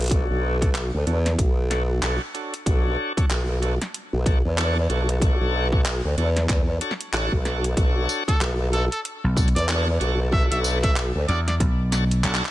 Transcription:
Already playing: wobble bass B1
0.01 closed hi-hat
0.02 closed hi-hat
0.04 closed hi-hat
0.06 closed hi-hat
0.08 closed hi-hat
0.10 tonewheel organ D4 F#4 A4 C#5, kick, closed hi-hat
0.11 closed hi-hat
0.30 wobble bass B1
0.61 tonewheel organ D4 F#4 A4 C#5, kick, closed hi-hat
0.75 clap, closed hi-hat
0.94 wobble bass D2
1.07 wobble bass E2, tonewheel organ D4 F#4 A4 C#5, closed hi-hat
1.26 snare, closed hi-hat
1.38 wobble bass B1, kick, closed hi-hat
1.70 tonewheel organ D4 F#4 A4 C#5, snare, closed hi-hat
2.02 wobble bass B1, tonewheel organ D4 F#4 A4 C#5, clap, closed hi-hat
2.34 tonewheel organ D4 F#4 A4 C#5, closed hi-hat
2.54 closed hi-hat
2.66 wobble bass B1, tonewheel organ D4 F#4 A4 C#5, kick, closed hi-hat
3.17 tonewheel organ D4 F#4 A4 C#5, kick, closed hi-hat
3.30 wobble bass B1, clap, closed hi-hat
3.62 tonewheel organ D4 F#4 A4 C#5, closed hi-hat
3.82 snare, closed hi-hat
3.94 closed hi-hat
4.13 wobble bass B1
4.26 tonewheel organ D4 F#4 A4 C#5, kick, closed hi-hat
4.45 wobble bass E2
4.58 tonewheel organ D4 F#4 A4 C#5, clap, closed hi-hat
4.89 wobble bass B1, tonewheel organ D4 F#4 A4 C#5, closed hi-hat
5.09 closed hi-hat
5.21 tonewheel organ D4 F#4 A4 C#5, kick, closed hi-hat
5.41 wobble bass B1
5.72 tonewheel organ D4 F#4 A4 C#5, kick
5.86 clap, closed hi-hat
6.04 wobble bass D2
6.17 wobble bass E2, tonewheel organ D4 F#4 A4 C#5, closed hi-hat
6.37 snare, closed hi-hat
6.49 wobble bass E2, kick, clap, closed hi-hat
6.81 tonewheel organ D4 F#4 A4 C#5, closed hi-hat
6.91 snare
7.01 closed hi-hat
7.13 wobble bass A1, tonewheel organ D4 F#4 A4 C#5, clap, closed hi-hat
7.32 wobble bass B1, kick
7.45 tonewheel organ D4 F#4 A4 C#5, snare, closed hi-hat
7.64 closed hi-hat
7.77 wobble bass B1, tonewheel organ D4 F#4 A4 C#5, kick, closed hi-hat
8.09 tambourine
8.28 tonewheel organ D4 F#4 A4 C#5, trumpet A4, kick, closed hi-hat
8.41 wobble bass B1, clap, closed hi-hat
8.73 tonewheel organ D4 F#4 A4 C#5, trumpet A4, closed hi-hat
8.92 trumpet A4, closed hi-hat
9.05 closed hi-hat
9.24 slap bass B1
9.36 tonewheel organ D4 F#4 A4 C#5, kick, closed hi-hat, tambourine
9.48 closed hi-hat
9.55 wobble bass E2, trumpet D5, closed hi-hat
9.58 closed hi-hat
9.68 tonewheel organ D4 F#4 A4 C#5, clap, closed hi-hat
10.00 wobble bass B1, tonewheel organ D4 F#4 A4 C#5, closed hi-hat
10.32 tonewheel organ D4 F#4 A4 C#5, trumpet E5, kick
10.51 wobble bass B1, trumpet E5, closed hi-hat
10.64 tambourine
10.83 tonewheel organ D4 F#4 A4 C#5, trumpet E5, kick, closed hi-hat
10.96 clap, closed hi-hat
11.15 wobble bass D2
11.27 slap bass E2, tonewheel organ D4 F#4 A4 C#5, trumpet D5, closed hi-hat
11.47 trumpet D5, snare, closed hi-hat
11.60 slap bass B1, kick, closed hi-hat
11.92 tonewheel organ D4 F#4 A4 C#5, snare, closed hi-hat, tambourine
12.11 closed hi-hat
12.24 slap bass B1, tonewheel organ D4 F#4 A4 C#5, clap, closed hi-hat
12.35 clap
12.45 clap

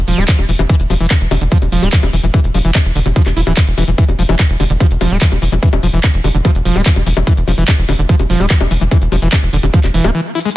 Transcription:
0.08 analog synth bass E1, acid bass F3, open hi-hat
0.18 analog synth bass D1, acid bass G#3, closed hi-hat, high bongo
0.28 acid bass E3, kick, clap, closed hi-hat
0.39 analog synth bass E1, closed hi-hat, high bongo
0.49 analog synth bass E1, acid bass E3, open hi-hat
0.59 analog synth bass E1, acid bass E3, closed hi-hat, high bongo
0.69 acid bass E3, kick, closed hi-hat
0.80 analog synth bass E1, closed hi-hat
0.90 analog synth bass E1, acid bass F3, open hi-hat, high bongo
1.00 analog synth bass E1, acid bass E3, closed hi-hat
1.11 acid bass E3, kick, clap, closed hi-hat, high bongo
1.21 analog synth bass E1, closed hi-hat
1.31 analog synth bass E1, acid bass D3, open hi-hat, high bongo
1.41 analog synth bass E1, acid bass D3, closed hi-hat
1.52 acid bass F3, kick, closed hi-hat
1.62 analog synth bass E1, closed hi-hat, high bongo
1.72 analog synth bass E1, acid bass F3, open hi-hat
1.82 analog synth bass D1, acid bass G#3, closed hi-hat, high bongo
1.93 acid bass E3, kick, clap, closed hi-hat
2.03 analog synth bass E1, closed hi-hat, high bongo
2.13 analog synth bass E1, acid bass E3, open hi-hat
2.24 analog synth bass E1, acid bass E3, closed hi-hat
2.34 acid bass E3, kick, closed hi-hat, high bongo
2.44 analog synth bass E1, closed hi-hat
2.54 analog synth bass E1, acid bass F3, open hi-hat, high bongo
2.65 analog synth bass E1, acid bass E3, closed hi-hat
2.75 acid bass E3, kick, clap, closed hi-hat, high bongo
2.85 analog synth bass E1, closed hi-hat
2.95 analog synth bass E1, acid bass D3, open hi-hat
3.06 analog synth bass E1, acid bass D3, closed hi-hat, high bongo
3.16 acid bass F3, kick, closed hi-hat
3.26 analog synth bass E1, clap, closed hi-hat, high bongo
3.37 analog synth bass E1, acid bass E4, open hi-hat
3.47 analog synth bass D1, acid bass E3, closed hi-hat, high bongo
3.57 acid bass F3, kick, clap, closed hi-hat
3.67 analog synth bass E1, closed hi-hat
3.78 analog synth bass E1, acid bass E3, open hi-hat, high bongo
3.88 analog synth bass E1, acid bass E3, closed hi-hat
3.98 acid bass E3, kick, closed hi-hat
4.08 analog synth bass E1, closed hi-hat, high bongo
4.19 analog synth bass E1, acid bass F3, open hi-hat
4.29 analog synth bass E1, acid bass E3, closed hi-hat, high bongo
4.39 acid bass E3, kick, clap, closed hi-hat
4.50 analog synth bass E1, closed hi-hat
4.60 analog synth bass E1, acid bass D3, open hi-hat, high bongo
4.70 analog synth bass E1, acid bass D3, closed hi-hat
4.80 acid bass F3, kick, closed hi-hat, high bongo
4.91 analog synth bass E1, closed hi-hat
5.01 analog synth bass E1, acid bass F3, open hi-hat, high bongo
5.11 analog synth bass D1, acid bass G#3, closed hi-hat
5.21 acid bass E3, kick, clap, closed hi-hat
5.32 analog synth bass E1, closed hi-hat, high bongo
5.42 analog synth bass E1, acid bass E3, open hi-hat
5.52 analog synth bass E1, acid bass E3, closed hi-hat, high bongo
5.63 acid bass E3, kick, closed hi-hat
5.73 analog synth bass E1, closed hi-hat, high bongo
5.83 analog synth bass E1, acid bass F3, open hi-hat
5.93 analog synth bass E1, acid bass E3, closed hi-hat
6.04 acid bass E3, kick, clap, closed hi-hat, high bongo
6.14 analog synth bass E1, closed hi-hat
6.24 analog synth bass E1, acid bass D3, open hi-hat, high bongo
6.35 analog synth bass E1, acid bass D3, closed hi-hat
6.45 acid bass F3, kick, closed hi-hat, high bongo
6.55 analog synth bass E1, closed hi-hat
6.65 analog synth bass E1, acid bass F3, open hi-hat
6.76 analog synth bass D1, acid bass G#3, closed hi-hat, high bongo
6.86 acid bass E3, kick, clap, closed hi-hat
6.96 analog synth bass E1, closed hi-hat, high bongo
7.06 analog synth bass E1, acid bass E3, open hi-hat
7.17 analog synth bass E1, acid bass E3, closed hi-hat, high bongo
7.27 acid bass E3, kick, closed hi-hat
7.37 analog synth bass E1, closed hi-hat
7.48 analog synth bass E1, acid bass F3, open hi-hat, high bongo
7.58 analog synth bass E1, acid bass E3, closed hi-hat
7.68 acid bass E3, kick, clap, closed hi-hat, high bongo
7.78 analog synth bass E1, closed hi-hat
7.89 analog synth bass E1, acid bass D3, open hi-hat, high bongo
7.99 analog synth bass E1, acid bass D3, closed hi-hat
8.09 acid bass F3, kick, closed hi-hat
8.19 analog synth bass E1, closed hi-hat, high bongo
8.30 analog synth bass E1, acid bass F3, open hi-hat
8.40 analog synth bass D1, acid bass G#3, closed hi-hat, high bongo
8.50 acid bass E3, kick, clap, closed hi-hat
8.61 analog synth bass E1, closed hi-hat, high bongo
8.71 analog synth bass E1, acid bass E3, open hi-hat
8.81 analog synth bass E1, acid bass E3, closed hi-hat
8.91 acid bass E3, kick, closed hi-hat, high bongo
9.02 analog synth bass E1, closed hi-hat
9.12 analog synth bass E1, acid bass F3, open hi-hat, high bongo
9.22 analog synth bass E1, acid bass E3, closed hi-hat
9.32 acid bass E3, kick, clap, closed hi-hat, high bongo
9.43 analog synth bass E1, closed hi-hat
9.53 analog synth bass E1, acid bass D3, open hi-hat
9.63 analog synth bass E1, acid bass D3, closed hi-hat, high bongo
9.74 acid bass F3, kick, closed hi-hat
9.84 analog synth bass E1, clap, closed hi-hat, high bongo
9.94 analog synth bass E1, acid bass E3, open hi-hat
10.04 analog synth bass D1, acid bass B3, closed hi-hat, high bongo
10.15 acid bass E3
10.35 acid bass E4, closed hi-hat
10.40 closed hi-hat
10.45 acid bass G#3, closed hi-hat
10.51 closed hi-hat

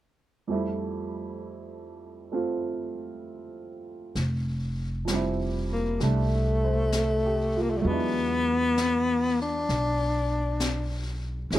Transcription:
0.47 upright piano F2 F3 G3 A3
0.52 upright piano E4
2.32 upright piano A3 C4 F4
4.15 upright bass F1, brush sweep, snare
5.05 upright piano F3 G3, brush sweep, snare, hi-hat pedal
5.13 upright piano C4 E4
5.72 tenor saxophone A#3
6.00 upright bass C2, upright piano G3 A3 D4, tenor saxophone A3, brush sweep, snare
6.64 upright piano C5
6.92 upright piano A4, brush sweep, snare, hi-hat pedal
7.26 upright piano G4
7.56 upright piano F4
7.62 tenor saxophone A#3
7.70 tenor saxophone A3
7.77 tenor saxophone G3 A3
7.81 upright bass E2, upright piano F#3 G#3, brush sweep
7.87 tenor saxophone B3, upright piano B3 D4
7.93 upright piano E4
8.78 brush sweep, snare, hi-hat pedal
9.42 tenor saxophone D4
9.69 upright bass B1, brush sweep, snare
10.60 brush sweep, snare, hi-hat pedal
11.51 upright bass A1, upright piano E3 A3 B3 C#4, brush sweep, snare
11.55 upright piano G#4

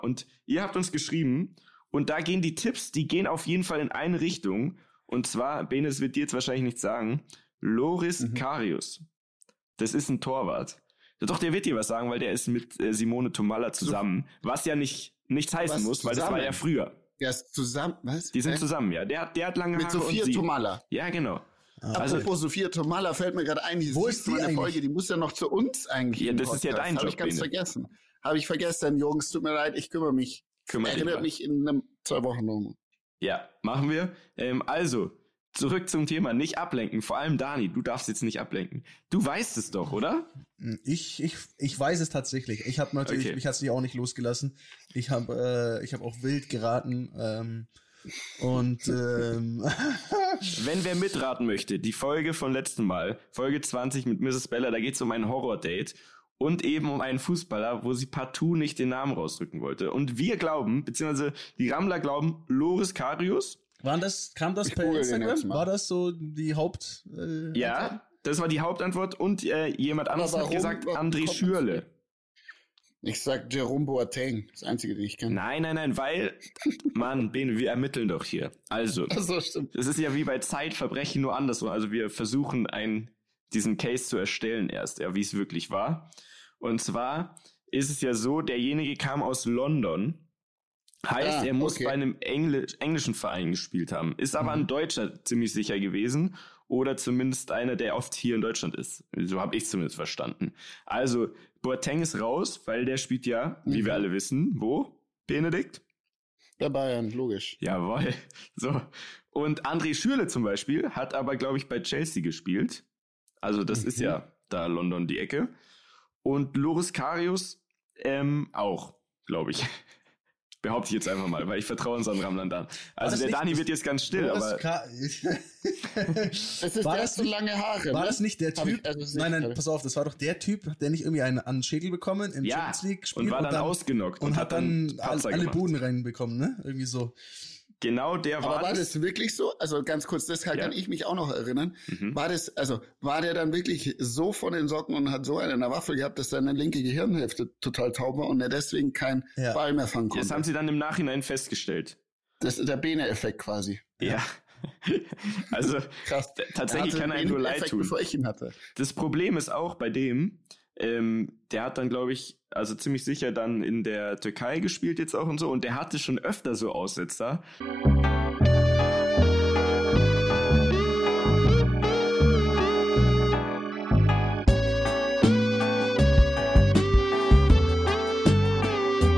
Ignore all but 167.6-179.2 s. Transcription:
Already playing: tonewheel organ B3 C#4 G4
167.85 double bass C#2
168.04 clean electric guitar E3 A3 C#4 G4
168.39 double bass E1, tonewheel organ G#3 D4 F#4
168.45 lead electric guitar D5
168.79 clean electric guitar E3 B3 D4 G#4
169.18 double bass E2
169.22 lead electric guitar A#4
169.56 clean electric guitar E3 B3 D4 G#4
169.93 double bass G#1, lead electric guitar B4
170.30 double bass E1, clean electric guitar E3 B3 D4 G#4
170.50 double bass D2
170.72 lead electric guitar G#4
171.06 clean electric guitar E3 B3 D4 G#4
171.26 double bass G#1
171.45 double bass B1, lead electric guitar A#4
171.83 clean electric guitar E3 B3 D4 G#4, lead electric guitar A#4
172.21 double bass D2
172.41 lead electric guitar G#4
172.58 clean electric guitar E3 B3 D4 G#4, lead electric guitar G#4
172.96 double bass B1
173.33 clean electric guitar E3 B3 D4 G#4
173.72 tonewheel organ E5
173.91 double bass G#1
174.09 clean electric guitar E3 B3 D4 G#4, tonewheel organ G#5
174.47 double bass A1, tonewheel organ B3 C#4 G4, lead electric guitar C#5, kick, closed hi-hat
174.67 closed hi-hat
174.85 clean electric guitar E3 A3 C#4 G4, snare, closed hi-hat
175.23 double bass A2, lead electric guitar B4, snare, closed hi-hat
175.60 clean electric guitar E3 A3 C#4 G4, closed hi-hat
175.80 snare
175.98 double bass C#2, lead electric guitar C#5, closed hi-hat
176.18 kick
176.37 double bass A1, clean electric guitar E3 A3 C#4 G4, closed hi-hat
176.56 double bass G1, kick, closed hi-hat
176.75 lead electric guitar G4, snare, closed hi-hat
176.94 kick
177.12 clean electric guitar E3 A3 C#4 G4, open hi-hat
177.31 double bass C#2, kick
177.49 double bass E2, lead electric guitar A4, kick, closed hi-hat
177.69 closed hi-hat
177.87 clean electric guitar E3 A3 C#4 G4, lead electric guitar A4, closed hi-hat
178.07 closed hi-hat
178.26 double bass G1, snare, closed hi-hat
178.45 closed hi-hat
178.62 clean electric guitar E3 A3 C#4 G4, lead electric guitar G4, closed hi-hat
179.01 double bass E2, closed hi-hat

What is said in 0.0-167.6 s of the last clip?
Und ihr habt uns geschrieben, und da gehen die Tipps, die gehen auf jeden Fall in eine Richtung. Und zwar, Bene, das wird dir jetzt wahrscheinlich nicht sagen, Loris Mhm. Karius. Das ist ein Torwart. Doch, der wird dir was sagen, weil der ist mit äh, Simone Tomalla zusammen. Was ja nicht nichts heißen Was, muss, weil das war zusammen? ja früher. Der ist zusammen, was? Die sind zusammen, ja. Der hat, der hat lange Mit Haare Sophia und sie. Tomalla. Ja, genau. Also, Apropos Sophia Tomalla fällt mir gerade ein, die Wo ist die meine eigentlich? Folge, die muss ja noch zu uns eigentlich. Ja, das ist ja dein Hab Job, ich ganz Bene. vergessen. Habe ich vergessen, Jungs, tut mir leid, ich kümmere mich. Kümmere Erinnert mich in einem, zwei Wochen um. Ja, machen wir. Ähm, also, zurück zum Thema. Nicht ablenken. Vor allem Dani, du darfst jetzt nicht ablenken. Du weißt es doch, oder? ich, ich, ich weiß es tatsächlich. Ich habe natürlich, Okay. mich hat's nicht auch nicht losgelassen. Ich habe äh, ich habe auch wild geraten. Ähm, und ähm, Wenn wer mitraten möchte, die Folge von letztem Mal, Folge 20 mit Mrs. Bella, da geht es um ein Horror-Date und eben um einen Fußballer, wo sie partout nicht den Namen rausdrücken wollte. Und wir glauben, beziehungsweise die Rammler glauben, Loris Karius. Waren das, kam das Ich per Instagram? War das so die Haupt? Äh, Ja, das war die Hauptantwort. Und äh, jemand anderes hat gesagt, André Schürle. Ich sag Jerome Boateng, das einzige, den ich kenne. Nein, nein, nein, weil, Mann, Bene, wir ermitteln doch hier. Also, So stimmt. Das ist ja wie bei Zeitverbrechen nur andersrum. Also wir versuchen einen, diesen Case zu erstellen erst, ja, wie es wirklich war. Und zwar ist es ja so, derjenige kam aus London. Heißt, Ah, er muss okay. bei einem Englisch, englischen Verein gespielt haben. Ist aber ein Deutscher ziemlich sicher gewesen. Oder zumindest einer, der oft hier in Deutschland ist. So habe ich zumindest verstanden. Also, Boateng ist raus, weil der spielt ja, wie Mhm. wir alle wissen, wo? Benedikt? Der Bayern, logisch. Jawohl. So. Und André Schürle zum Beispiel hat aber, glaube ich, bei Chelsea gespielt. Also das ist Mhm. ja da London die Ecke. Und Loris Karius ähm, auch, glaube ich. Behaupte ich jetzt einfach mal, weil ich vertraue unseren Rammlern da. Also der nicht- Dani wird jetzt ganz still, aber Es ist War der so nicht- lange Haare. War ne? das nicht der Typ? also ist nein, nicht- nein, pass auf, das war doch der Typ, der nicht irgendwie einen an den Schädel bekommen im ja, Champions League gespielt und war dann, ausgenockt und, hat dann alle, Patzer alle gemacht. Buden reinbekommen, ne? Irgendwie so. Genau der Aber war, war das. das wirklich so? Also ganz kurz, das kann Ja. ich mich auch noch erinnern. Mhm. War das, also war der dann wirklich so von den Socken und hat so eine in der Waffe gehabt, dass seine linke Gehirnhälfte total taub war und er deswegen keinen Ja. Ball mehr fangen konnte? Das haben sie dann im Nachhinein festgestellt. das ist der Bene-Effekt quasi. Ja. also Krass. tatsächlich Er kann er nur leid tun. Bevor ich ihn hatte. Das Problem ist auch bei dem, ähm, der hat dann, glaube ich, also ziemlich sicher dann in der Türkei gespielt jetzt auch und so. Und der hatte schon öfter so Aussetzer.